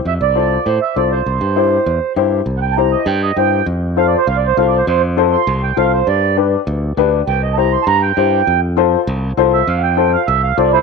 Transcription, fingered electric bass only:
\new Staff \with { instrumentName = "Fingered electric bass" } { \clef bass \time 4/4 \key c \major \tempo 4 = 200 f,8 c,4. a,8 r8 c,4 | c,8 g,4. e,8 r8 g,4 | c,2 g,4 g,4 | f,2 c,4 c,4 |
f,2 c,4 c,4 | g,2 d,4 d,4 | c,2 g,4 g,4 | f,2 c,4 c,4 |
f,2 c,4 c,4 | }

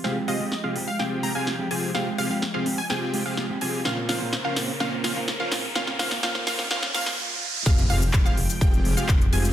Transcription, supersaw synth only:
\new Staff \with { instrumentName = "Supersaw synth" } { \time 4/4 \key f \minor \tempo 4 = 126 <c' f' g' aes' f''>16 r16 <c' f' g' aes' f''>16 r8 <c' f' g' aes' f''>16 r8 <c' f' g' aes' g''>8. <c' f' g' aes' f''>8 r16 <c' f' g' aes' aes''>8 | <c' f' g' aes' f''>16 r16 <c' f' g' aes' f''>16 r8 <c' f' g' aes' f''>16 r8 <c' f' g' aes' g''>8. <c' f' g' aes' f''>8 r16 <c' f' g' aes' aes''>8 | <des' f' bes' c'' f''>16 r16 <des' f' bes' c'' f''>16 r8 <des' f' bes' c'' f''>16 r8 <des' f' bes' c'' f''>16 r16 <des' f' bes' c'' f''>16 r8 <des' f' bes' c'' f''>16 r8 | <des' f' bes' c'' f''>16 r16 <des' f' bes' c'' f''>16 r16 <des' f' bes' c'' f''>16 r16 <des' f' bes' c'' f''>16 r16 <des' f' bes' c'' f''>16 r16 <des' f' bes' c'' f''>16 r4 r16 |
<c' f' g' aes' f''>16 r16 <c' f' g' aes' f''>16 r8 <c' f' g' aes' f''>16 r8 <c' f' g' aes' g''>8. <c' f' g' aes' f''>8 r16 <c' f' g' aes' aes''>8 | }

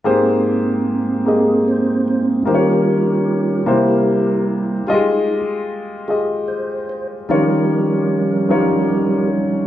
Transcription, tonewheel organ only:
<<
  \new Staff \with { instrumentName = "Tonewheel organ" } { \time 6/8 \key aes \major \tempo 4. = 50 r4. aes'8 c''8 c''8 | <g' bes'>2~ <g' bes'>8 r8 | r4. aes'8 c''8 c''8 | <des' g' bes'>2~ <des' g' bes'>8 r8 | }
  \new Staff \with { instrumentName = "Tonewheel organ" } { \time 6/8 \key aes \major <aes bes c'>2. | <g des' f'>4. <g bes e'>4. | <aes ees' g'>8 r2 r8 | <f g>2. | }
>>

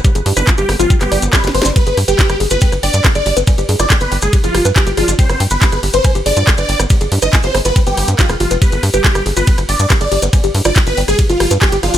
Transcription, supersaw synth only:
\new Staff \with { instrumentName = "Supersaw synth" } { \time 4/4 \tempo 4 = 140 r8. b'16 r16 g'16 r16 f'16 r16 g'8 r16 b'16 r16 c''16 r16 | b'8 r16 g'8. r16 b'8 r16 d''8 r16 d''8 r16 | r8. d''16 r16 b'16 r16 aes'16 r16 f'8 r16 g'16 r16 f'16 r16 | c''8 r16 b'8. r16 c''8 r16 d''8 r16 d''8 r16 |
r8. ees''16 r16 c''16 r16 b'16 r16 g'8 r16 f'16 r16 f'16 r16 | b'8 r16 g'8. r16 b'8 r16 d''8 r16 d''8 r16 | r8. d''16 r16 b'16 r16 aes'16 r16 f'8 r16 g'16 r16 f'16 r16 | }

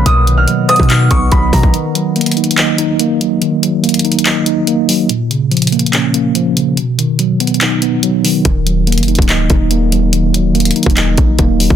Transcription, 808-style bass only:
\new Staff \with { instrumentName = "808-style bass" } { \clef bass \time 4/4 \key ees \minor \tempo 4 = 143 b,,4 r8. b,8. b,,8 b,,8 b,16 b,,16 | r1 | r1 | r1 |
r1 | ees,,4~ ees,,16 f,,8 des,,8. ees,,4.~ | ees,,4. r16 ees,,8. bes,,8 ees,,8. ees,,16 | }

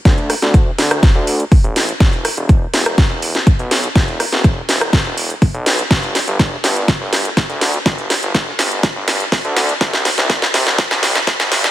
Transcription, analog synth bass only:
\new Staff \with { instrumentName = "Analog synth bass" } { \clef bass \time 4/4 \key e \minor \tempo 4 = 123 d,8 r16 d,8 r16 d,8 r16 d,8 r8 a,,8 r16 | e,,8 r16 e,,8 r16 e,,8 r16 e,,8 r8 b,,8 r16 | e,,8 r16 e,,8 r16 e,,8 r16 e,,8 r8 b,,8 r16 | g,,8 r16 g,,8 r16 g,,8 r16 g,,8 r8 d,8 r16 |
g,,8 r16 g,,8 r16 g,,8 r16 g,,8 r8 d,8 r16 | c,8 r16 c,8 r16 c,8 r16 c,8 r8 g,,8 r16 | }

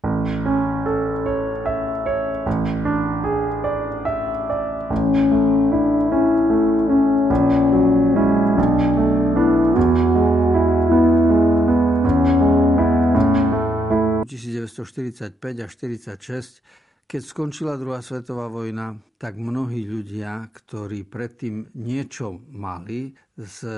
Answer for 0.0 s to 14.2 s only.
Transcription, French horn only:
\new Staff \with { instrumentName = "French horn" } { \time 6/8 \key a \major \tempo 4. = 51 r2. | r2. | cis'4 d'8 e'4 cis'8~ | cis'4 gis8 d'4 e'8 |
fis'4. e'4 r8 | cis'4 b8 cis'8 r4 | }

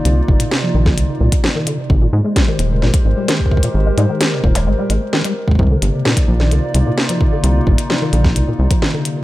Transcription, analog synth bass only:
\new Staff \with { instrumentName = "Analog synth bass" } { \clef bass \time 4/4 \key c \minor \tempo 4 = 130 c,8 g,,8 r8 bes,,8 c,8 c,8 r4 | aes,,8 aes,8 r8 ees,,8 aes,,8 aes,,8 r4 | aes,,8 aes,8 r8 ees,,8 aes,,8 aes,,8 r4 | c,8 g,,8 r8 bes,,8 c,8 c,8 r4 |
c,8 g,,8 r8 bes,,8 c,8 c,8 r4 | }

